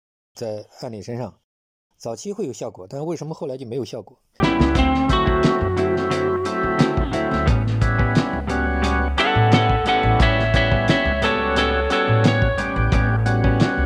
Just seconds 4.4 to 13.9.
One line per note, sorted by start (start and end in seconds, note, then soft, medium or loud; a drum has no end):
4.40 4.55 A1 medium
4.40 4.59 A2 medium
4.40 4.59 G3 medium
4.40 4.76 G3 medium
4.40 4.59 B3 medium
4.40 4.76 B3 medium
4.40 4.76 C#4 medium
4.40 4.58 C#4 medium
4.40 4.76 E4 medium
4.40 snare medium
4.44 4.76 E4 medium
4.60 4.72 C#2 medium
4.60 snare medium
4.75 5.42 D2 medium
4.75 4.93 D3 medium
4.75 4.93 F#3 medium
4.75 4.92 C4 medium
4.75 5.10 C4 medium
4.75 4.92 E4 medium
4.75 kick medium
4.75 closed hi-hat medium
4.93 muted clean electric guitar stroke soft
4.93 snare soft
5.08 5.68 F#3 medium
5.08 5.68 A3 medium
5.08 5.68 C4 medium
5.08 5.68 E4 medium
5.08 muted clean electric guitar stroke soft
5.08 kick medium
5.08 closed hi-hat medium
5.13 7.11 F#4 medium
5.26 5.42 F#3 soft
5.26 5.42 C4 soft
5.26 5.43 E4 medium
5.26 kick medium
5.43 muted clean electric guitar stroke soft
5.43 snare medium
5.43 closed hi-hat medium
5.61 6.40 F#2 medium
5.77 5.95 D3 medium
5.77 5.95 F#3 medium
5.77 6.36 F#3 medium
5.77 6.36 A3 medium
5.77 6.36 C4 medium
5.77 5.94 C4 medium
5.77 6.36 E4 medium
5.77 5.94 E4 medium
5.77 closed hi-hat medium
5.95 muted clean electric guitar stroke soft
5.95 snare soft
6.10 6.29 D3 medium
6.10 6.29 F#3 medium
6.10 6.28 C4 medium
6.10 6.27 E4 medium
6.10 closed hi-hat medium
6.45 7.04 F#3 medium
6.45 7.04 A3 medium
6.45 7.04 C4 medium
6.45 7.04 E4 loud
6.45 muted clean electric guitar stroke soft
6.45 closed hi-hat medium
6.63 7.13 D3 medium
6.79 6.97 D3 medium
6.79 6.96 F#3 medium
6.79 6.95 C4 medium
6.79 6.95 E4 medium
6.79 snare loud
6.79 closed hi-hat medium
6.96 muted clean electric guitar stroke soft
6.96 kick medium
7.11 7.27 D2 medium
7.11 7.30 D3 medium
7.11 7.30 F#3 medium
7.11 7.47 F#3 medium
7.11 7.48 A3 medium
7.11 7.48 C4 medium
7.11 7.29 C4 medium
7.11 7.48 E4 medium
7.11 7.29 E4 medium
7.11 closed hi-hat medium
7.30 7.44 D2 medium
7.30 muted clean electric guitar stroke soft
7.30 snare soft
7.46 8.14 A1 medium
7.46 7.65 A2 medium
7.46 7.64 G3 medium
7.46 7.64 B3 medium
7.46 7.63 C#4 medium
7.46 kick loud
7.46 closed hi-hat medium
7.64 muted clean electric guitar stroke soft
7.64 snare soft
7.80 8.40 G3 medium
7.80 8.40 B3 medium
7.80 8.40 C#4 medium
7.80 8.40 E4 loud
7.80 muted clean electric guitar stroke soft
7.80 kick medium
7.80 closed hi-hat medium
7.98 8.14 G3 medium
7.98 8.14 B3 medium
7.98 8.14 C#4 medium
7.98 kick medium
8.15 snare medium
8.15 closed hi-hat medium
8.33 9.12 C#2 medium
8.47 8.66 A2 medium
8.47 8.66 G3 medium
8.47 9.08 G3 medium
8.47 8.66 B3 medium
8.47 9.08 B3 medium
8.47 9.08 C#4 medium
8.47 8.65 C#4 medium
8.47 9.08 F#4 medium
8.47 closed hi-hat medium
8.66 muted clean electric guitar stroke soft
8.82 9.01 A2 medium
8.82 9.00 G3 medium
8.82 9.00 B3 medium
8.82 8.99 C#4 medium
8.82 closed hi-hat medium
9.00 muted clean electric guitar stroke soft
9.17 9.76 G3 medium
9.17 9.76 B3 medium
9.17 9.76 C#4 medium
9.17 9.76 E4 medium
9.17 9.53 A4 medium
9.17 9.52 F#5 medium
9.17 muted clean electric guitar stroke soft
9.17 closed hi-hat medium
9.35 9.86 A2 medium
9.51 9.69 A2 medium
9.51 9.69 G3 medium
9.51 9.68 B3 medium
9.51 9.68 C#4 medium
9.51 9.85 A4 medium
9.51 9.86 F#5 medium
9.51 snare loud
9.51 closed hi-hat medium
9.69 muted clean electric guitar stroke soft
9.69 kick medium
9.85 10.00 A1 medium
9.85 10.03 A2 medium
9.85 10.03 G3 medium
9.85 10.44 G3 medium
9.85 10.44 B3 medium
9.85 10.03 B3 medium
9.85 10.44 C#4 medium
9.85 10.02 C#4 medium
9.85 10.44 E4 medium
9.85 10.19 A4 medium
9.85 closed hi-hat medium
9.89 10.20 F#5 medium
10.03 10.16 A1 medium
10.03 muted clean electric guitar stroke soft
10.19 10.86 A1 medium
10.19 10.37 A2 medium
10.19 10.38 G3 medium
10.19 10.37 B3 medium
10.19 10.36 C#4 medium
10.19 10.53 C#5 medium
10.19 10.54 E5 medium
10.19 kick loud
10.19 closed hi-hat medium
10.37 muted clean electric guitar stroke soft
10.37 snare soft
10.54 11.12 G3 medium
10.54 11.12 B3 medium
10.54 11.12 C#4 medium
10.54 11.12 E4 medium
10.54 10.87 C#5 medium
10.54 10.88 E5 medium
10.54 muted clean electric guitar stroke soft
10.54 kick medium
10.54 closed hi-hat medium
10.71 10.87 G3 soft
10.71 10.87 B3 soft
10.71 10.88 C#4 medium
10.71 kick medium
10.87 11.21 C#5 medium
10.87 11.22 E5 medium
10.87 muted clean electric guitar stroke soft
10.87 snare medium
10.87 closed hi-hat medium
11.05 11.84 C#2 medium
11.21 11.40 A2 medium
11.21 11.39 G3 medium
11.21 11.81 G3 medium
11.21 11.81 B3 medium
11.21 11.39 B3 medium
11.21 11.81 C#4 medium
11.21 11.38 C#4 medium
11.21 11.81 F#4 medium
11.21 11.55 A4 medium
11.21 11.57 C#5 medium
11.21 closed hi-hat medium
11.40 muted clean electric guitar stroke soft
11.56 11.74 A2 medium
11.56 11.74 G3 medium
11.56 11.74 B3 medium
11.56 11.73 C#4 medium
11.56 11.89 A4 medium
11.56 11.90 C#5 medium
11.56 closed hi-hat medium
11.74 muted clean electric guitar stroke soft
11.90 12.48 G3 medium
11.90 12.48 B3 medium
11.90 12.48 C#4 medium
11.90 12.48 F#4 medium
11.90 12.23 A4 medium
11.90 12.24 C#5 medium
11.90 muted clean electric guitar stroke soft
11.90 closed hi-hat medium
12.08 12.58 A2 medium
12.23 12.42 A2 soft
12.23 12.42 G3 medium
12.23 12.42 B3 medium
12.23 12.41 C#4 medium
12.23 snare loud
12.23 closed hi-hat medium
12.28 12.59 C#5 medium
12.42 kick medium
12.57 12.72 A1 medium
12.57 12.76 A2 medium
12.57 13.16 G3 medium
12.57 12.76 G3 medium
12.57 13.16 B3 medium
12.57 12.76 B3 medium
12.57 13.16 C#4 medium
12.57 12.75 C#4 medium
12.57 13.16 G4 medium
12.57 closed hi-hat medium
12.76 12.89 A1 medium
12.76 muted clean electric guitar stroke soft
12.92 13.59 A1 medium
12.92 13.10 A2 medium
12.92 13.11 G3 medium
12.92 13.10 B3 medium
12.92 13.09 C#4 medium
12.92 kick loud
12.92 closed hi-hat medium
13.11 muted clean electric guitar stroke soft
13.26 13.84 G3 medium
13.26 13.84 B3 medium
13.26 13.84 C#4 medium
13.26 13.84 F#4 loud
13.26 muted clean electric guitar stroke soft
13.26 closed hi-hat medium
13.44 13.60 G3 soft
13.44 13.61 B3 medium
13.44 13.60 C#4 medium
13.44 kick medium
13.60 muted clean electric guitar stroke soft
13.60 snare loud
13.60 closed hi-hat medium
13.77 13.85 C#2 medium